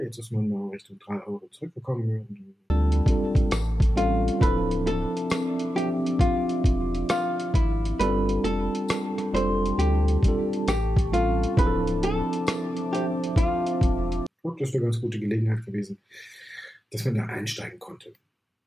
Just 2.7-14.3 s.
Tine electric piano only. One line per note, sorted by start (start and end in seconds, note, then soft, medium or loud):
2.70 3.07 G3 loud
2.70 3.08 C4 loud
2.70 3.08 D4 loud
2.70 3.09 F4 loud
2.70 3.10 A4 loud
2.70 2.93 D5 medium
3.07 3.51 G3 medium
3.07 3.52 C4 medium
3.07 3.52 D4 medium
3.07 3.53 F4 medium
3.07 3.53 A4 medium
3.96 4.34 G3 medium
3.96 4.34 C4 medium
3.96 4.35 C#4 medium
3.96 4.35 F4 medium
3.96 4.35 A4 medium
4.40 5.50 F3 loud
4.40 5.51 C4 medium
4.40 5.51 D4 medium
4.40 5.51 E4 medium
4.40 5.52 A4 loud
5.75 7.17 F3 medium
5.75 7.18 C4 medium
5.75 7.18 D4 medium
5.75 7.19 G4 medium
5.75 7.19 E5 medium
8.00 9.09 G3 loud
8.00 8.09 B3 medium
8.00 9.10 D4 medium
8.00 9.11 F4 medium
8.00 9.11 A4 loud
8.08 9.13 C4 loud
9.33 10.09 G3 medium
9.33 10.10 C4 medium
9.33 10.10 D4 medium
9.33 10.10 F4 medium
9.33 10.11 A4 medium
10.25 10.69 G3 medium
10.25 10.69 C4 medium
10.25 10.70 D4 medium
10.25 10.70 F4 medium
10.25 10.71 A4 medium
11.12 11.50 G3 medium
11.12 11.50 C4 medium
11.12 11.51 C#4 medium
11.12 11.51 F4 medium
11.12 11.52 A4 medium
11.57 12.67 F3 loud
11.57 12.67 C4 loud
11.57 12.68 D4 medium
11.57 12.68 E4 medium
11.57 11.67 G#4 medium
11.67 12.72 A4 loud
12.92 14.27 F3 medium
12.92 14.27 C4 medium
12.92 14.27 D4 medium
12.92 14.27 C5 medium
12.92 14.27 E5 medium